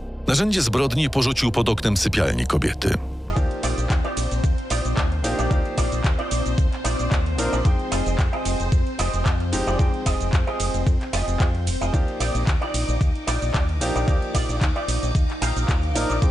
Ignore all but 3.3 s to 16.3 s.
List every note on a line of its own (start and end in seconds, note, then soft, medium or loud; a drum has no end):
3.36 3.45 D#2 loud
3.36 5.21 F3 medium
3.36 5.21 A#3 medium
3.36 11.95 C4 medium
3.36 5.21 D#4 medium
3.36 5.22 G4 loud
3.36 11.95 C5 medium
3.36 5.21 D5 medium
3.36 kick loud
3.36 closed hi-hat medium
3.36 cabasa soft
3.51 closed hi-hat soft
3.63 3.72 A#1 medium
3.63 3.84 D#4 loud
3.63 3.84 F4 loud
3.63 3.84 G4 medium
3.63 3.84 D5 loud
3.63 open hi-hat loud
3.63 ride medium
3.63 cabasa medium
3.78 3.85 A#1 loud
3.78 closed hi-hat medium
3.78 cabasa soft
3.90 3.99 D#2 loud
3.90 kick loud
3.90 clap loud
3.90 closed hi-hat medium
3.90 cabasa soft
4.04 4.37 D#4 medium
4.04 4.37 F4 medium
4.04 4.37 G4 medium
4.04 4.37 D5 medium
4.04 closed hi-hat soft
4.17 4.26 A#1 medium
4.17 open hi-hat loud
4.17 ride medium
4.17 cabasa medium
4.31 4.39 A#1 medium
4.31 closed hi-hat medium
4.31 cabasa soft
4.44 4.53 D#2 medium
4.44 kick loud
4.44 closed hi-hat medium
4.44 cabasa soft
4.58 closed hi-hat soft
4.70 4.79 A#1 medium
4.70 5.04 D#4 loud
4.70 5.04 F4 loud
4.70 5.05 G4 loud
4.70 5.05 D5 loud
4.70 open hi-hat loud
4.70 ride medium
4.70 cabasa medium
4.85 4.93 A#1 medium
4.85 closed hi-hat medium
4.85 cabasa soft
4.97 5.24 D#2 loud
4.97 kick loud
4.97 clap loud
4.97 closed hi-hat medium
4.97 cabasa soft
5.12 closed hi-hat soft
5.24 5.33 A#1 medium
5.24 5.48 F3 loud
5.24 5.48 A#3 medium
5.24 5.48 D4 medium
5.24 5.48 D#4 medium
5.24 5.48 G4 loud
5.24 open hi-hat loud
5.24 ride medium
5.24 cabasa medium
5.38 5.46 A#1 medium
5.38 5.58 D#4 medium
5.38 5.58 F4 medium
5.38 5.58 G4 medium
5.38 5.58 D5 loud
5.38 closed hi-hat medium
5.38 cabasa soft
5.50 5.60 D#2 loud
5.50 7.35 F3 loud
5.50 7.35 A#3 medium
5.50 7.35 D#4 medium
5.50 7.36 G4 loud
5.50 7.35 D5 medium
5.50 kick loud
5.50 closed hi-hat medium
5.50 cabasa soft
5.65 closed hi-hat soft
5.77 5.87 A#1 medium
5.77 5.98 D#4 loud
5.77 5.98 F4 loud
5.77 5.98 G4 medium
5.77 5.98 D5 loud
5.77 kick medium
5.77 open hi-hat loud
5.77 ride medium
5.77 cabasa medium
5.92 6.00 A#1 loud
5.92 closed hi-hat medium
5.92 cabasa soft
6.04 6.13 D#2 loud
6.04 kick loud
6.04 clap loud
6.04 closed hi-hat medium
6.04 cabasa soft
6.18 6.52 D#4 medium
6.18 6.52 F4 medium
6.18 6.52 G4 medium
6.18 6.52 D5 loud
6.18 closed hi-hat soft
6.31 6.40 A#1 medium
6.31 open hi-hat loud
6.31 ride medium
6.31 cabasa medium
6.46 6.53 A#1 medium
6.46 closed hi-hat medium
6.46 cabasa soft
6.58 6.67 D#2 medium
6.58 kick loud
6.58 closed hi-hat medium
6.58 cabasa soft
6.72 clap soft
6.72 closed hi-hat soft
6.84 6.94 A#1 medium
6.84 7.19 D#4 loud
6.84 7.19 F4 medium
6.84 7.19 G4 loud
6.84 7.19 D5 loud
6.84 open hi-hat loud
6.84 ride medium
6.84 cabasa medium
6.99 7.07 A#1 medium
6.99 closed hi-hat medium
6.99 cabasa soft
7.12 7.39 D#2 loud
7.12 kick loud
7.12 clap loud
7.12 closed hi-hat medium
7.12 cabasa soft
7.26 closed hi-hat soft
7.38 7.47 A#1 medium
7.38 7.55 F3 medium
7.38 7.55 A#3 medium
7.38 7.55 D4 medium
7.38 7.55 D#4 medium
7.38 7.55 A#4 loud
7.38 open hi-hat loud
7.38 ride medium
7.38 cabasa medium
7.52 7.61 A#1 medium
7.52 7.65 D#4 medium
7.52 7.65 F4 medium
7.52 7.65 G4 medium
7.52 7.65 D5 medium
7.52 closed hi-hat medium
7.52 cabasa soft
7.64 7.74 F2 loud
7.64 9.49 F3 medium
7.64 9.49 G#3 medium
7.64 9.50 C4 medium
7.64 9.50 D#4 medium
7.64 9.50 G5 loud
7.64 kick loud
7.64 closed hi-hat medium
7.64 cabasa soft
7.80 closed hi-hat soft
7.91 8.01 F1 medium
7.91 8.12 F4 loud
7.91 8.12 G4 loud
7.91 8.12 G#4 loud
7.91 8.12 D#5 loud
7.91 open hi-hat loud
7.91 ride medium
7.91 cabasa medium
8.06 8.14 F1 loud
8.06 closed hi-hat medium
8.06 cabasa soft
8.19 8.28 F2 loud
8.19 kick loud
8.19 clap loud
8.19 closed hi-hat medium
8.19 cabasa soft
8.33 8.66 F4 medium
8.33 8.66 G4 medium
8.33 8.66 G#4 medium
8.33 8.66 D#5 loud
8.33 closed hi-hat soft
8.45 8.54 F1 medium
8.45 open hi-hat loud
8.45 ride medium
8.45 cabasa medium
8.60 8.68 F1 medium
8.60 closed hi-hat soft
8.60 cabasa soft
8.72 8.81 F2 medium
8.72 kick loud
8.72 closed hi-hat medium
8.72 cabasa soft
8.87 closed hi-hat soft
8.99 9.08 F1 medium
8.99 9.33 F4 medium
8.99 9.33 G4 loud
8.99 9.33 G#4 medium
8.99 9.33 D#5 loud
8.99 open hi-hat loud
8.99 ride medium
8.99 cabasa medium
9.13 9.21 F1 medium
9.13 closed hi-hat medium
9.13 cabasa soft
9.26 9.54 F2 loud
9.26 kick loud
9.26 clap loud
9.26 closed hi-hat medium
9.26 cabasa soft
9.40 closed hi-hat soft
9.52 9.62 F1 medium
9.52 9.76 F3 medium
9.52 9.76 G#3 medium
9.52 9.76 C4 medium
9.52 9.76 D#4 medium
9.52 9.77 G4 loud
9.52 open hi-hat loud
9.52 ride medium
9.52 cabasa medium
9.67 9.75 F1 medium
9.67 9.87 F4 medium
9.67 9.87 G4 medium
9.67 9.87 G#4 medium
9.67 9.87 D5 loud
9.67 closed hi-hat medium
9.67 cabasa soft
9.78 9.88 F2 loud
9.78 11.63 F3 loud
9.78 11.63 G#3 medium
9.78 11.64 C4 medium
9.78 11.64 D#4 medium
9.78 11.64 G5 loud
9.78 kick loud
9.78 closed hi-hat medium
9.78 cabasa soft
9.94 closed hi-hat soft
10.06 10.15 F1 medium
10.06 10.27 F4 medium
10.06 10.27 G4 loud
10.06 10.27 G#4 loud
10.06 10.27 D#5 loud
10.06 kick medium
10.06 open hi-hat loud
10.06 ride medium
10.06 cabasa medium
10.21 10.28 F1 loud
10.21 closed hi-hat soft
10.21 cabasa soft
10.33 10.42 F2 loud
10.33 kick loud
10.33 clap loud
10.33 closed hi-hat medium
10.33 cabasa soft
10.47 10.80 F4 medium
10.47 10.80 G4 medium
10.47 10.80 G#4 medium
10.47 10.80 D#5 loud
10.47 closed hi-hat soft
10.60 10.69 F1 medium
10.60 open hi-hat loud
10.60 ride medium
10.60 cabasa medium
10.74 10.82 F1 medium
10.74 closed hi-hat medium
10.74 cabasa soft
10.87 10.95 F2 medium
10.87 kick loud
10.87 closed hi-hat soft
10.87 cabasa soft
11.01 clap soft
11.01 closed hi-hat soft
11.13 11.22 F1 medium
11.13 11.47 F4 loud
11.13 11.47 G4 loud
11.13 11.47 G#4 loud
11.13 11.47 D#5 loud
11.13 open hi-hat loud
11.13 ride medium
11.13 cabasa medium
11.27 11.35 F1 medium
11.27 closed hi-hat medium
11.27 cabasa soft
11.40 11.68 F2 loud
11.40 kick loud
11.40 clap loud
11.40 closed hi-hat medium
11.40 cabasa soft
11.55 closed hi-hat soft
11.67 11.76 F1 medium
11.67 open hi-hat loud
11.67 ride medium
11.67 cabasa medium
11.81 11.89 F1 medium
11.81 11.94 F4 medium
11.81 11.94 G4 medium
11.81 11.94 G#4 medium
11.81 11.94 D#5 medium
11.81 closed hi-hat soft
11.81 cabasa soft
11.93 12.03 D#2 loud
11.93 13.78 F3 medium
11.93 13.78 A#3 medium
11.93 16.30 D#4 medium
11.93 13.78 D#4 medium
11.93 13.79 G4 loud
11.93 13.78 D5 medium
11.93 16.30 D6 medium
11.93 kick loud
11.93 closed hi-hat medium
11.93 cabasa soft
12.08 closed hi-hat soft
12.20 12.29 A#1 medium
12.20 12.41 D#4 loud
12.20 12.41 F4 medium
12.20 12.41 G4 medium
12.20 12.41 D5 loud
12.20 open hi-hat loud
12.20 ride medium
12.20 cabasa medium
12.35 12.42 A#1 loud
12.35 closed hi-hat medium
12.35 cabasa soft
12.47 12.56 D#2 loud
12.47 kick loud
12.47 clap loud
12.47 closed hi-hat medium
12.47 cabasa soft
12.61 12.95 D#4 medium
12.61 12.95 F4 medium
12.61 12.95 G4 medium
12.61 12.95 D5 loud
12.61 closed hi-hat soft
12.74 12.83 A#1 medium
12.74 open hi-hat loud
12.74 ride medium
12.74 cabasa medium
12.88 12.96 A#1 medium
12.88 closed hi-hat soft
12.88 cabasa soft
13.01 13.10 D#2 medium
13.01 kick loud
13.01 closed hi-hat soft
13.01 cabasa soft
13.15 closed hi-hat soft
13.27 13.37 A#1 medium
13.27 13.61 D#4 medium
13.27 13.62 F4 medium
13.27 13.62 G4 loud
13.27 13.62 D5 loud
13.27 open hi-hat loud
13.27 ride medium
13.27 cabasa medium
13.42 13.50 A#1 medium
13.42 closed hi-hat soft
13.42 cabasa soft
13.54 13.81 D#2 loud
13.54 kick loud
13.54 clap loud
13.54 closed hi-hat medium
13.54 cabasa soft
13.69 closed hi-hat soft
13.81 13.90 A#1 medium
13.81 14.05 F3 loud
13.81 14.05 A#3 medium
13.81 14.05 D4 medium
13.81 14.05 D#4 medium
13.81 14.05 G4 loud
13.81 open hi-hat loud
13.81 ride medium
13.81 cabasa medium
13.95 14.03 A#1 medium
13.95 14.15 D#4 medium
13.95 14.15 F4 medium
13.95 14.15 G4 medium
13.95 14.15 D5 medium
13.95 closed hi-hat soft
13.95 cabasa soft
14.07 14.17 D#2 loud
14.07 15.92 F3 loud
14.07 15.92 A#3 medium
14.07 15.93 D#4 medium
14.07 15.93 G4 loud
14.07 15.92 D5 medium
14.07 kick loud
14.07 closed hi-hat medium
14.07 cabasa soft
14.22 closed hi-hat soft
14.34 14.44 A#1 medium
14.34 14.55 D#4 medium
14.34 14.55 F4 loud
14.34 14.55 G4 loud
14.34 14.55 D5 loud
14.34 kick medium
14.34 open hi-hat loud
14.34 ride medium
14.34 cabasa medium
14.49 14.57 A#1 loud
14.49 closed hi-hat medium
14.49 cabasa soft
14.61 14.70 D#2 loud
14.61 kick loud
14.61 clap loud
14.61 closed hi-hat medium
14.61 cabasa soft
14.76 15.09 D#4 medium
14.76 15.09 F4 medium
14.76 15.09 G4 medium
14.76 15.09 D5 loud
14.76 closed hi-hat soft
14.88 14.97 A#1 medium
14.88 open hi-hat loud
14.88 ride medium
14.88 cabasa medium
15.03 15.10 A#1 medium
15.03 closed hi-hat medium
15.03 cabasa soft
15.15 15.24 D#2 medium
15.15 kick loud
15.15 closed hi-hat medium
15.15 cabasa soft
15.30 clap soft
15.30 closed hi-hat soft
15.41 15.51 A#1 medium
15.41 15.76 D#4 loud
15.41 15.76 F4 loud
15.41 15.76 G4 loud
15.41 15.68 F5 loud
15.41 15.67 G5 medium
15.41 open hi-hat loud
15.41 ride medium
15.41 cabasa medium
15.56 15.64 A#1 medium
15.56 closed hi-hat soft
15.56 cabasa soft
15.69 15.95 D#2 loud
15.69 15.94 F5 medium
15.69 kick loud
15.69 clap loud
15.69 closed hi-hat medium
15.69 cabasa soft
15.83 closed hi-hat soft
15.95 16.04 A#1 medium
15.95 16.12 F3 loud
15.95 16.12 A#3 medium
15.95 16.12 D4 medium
15.95 16.12 D#4 medium
15.95 16.12 A#4 loud
15.95 16.09 D#5 medium
15.95 open hi-hat loud
15.95 ride medium
15.95 cabasa medium
16.10 16.18 A#1 medium
16.10 16.22 D#4 medium
16.10 16.22 F4 medium
16.10 16.22 G4 medium
16.10 16.22 D5 medium
16.10 closed hi-hat medium
16.10 cabasa soft
16.21 16.30 F2 loud
16.21 16.30 F3 medium
16.21 16.30 G#3 medium
16.21 16.30 C4 medium
16.21 16.30 D#4 medium
16.21 16.30 G5 loud
16.21 kick loud
16.21 closed hi-hat medium
16.21 cabasa soft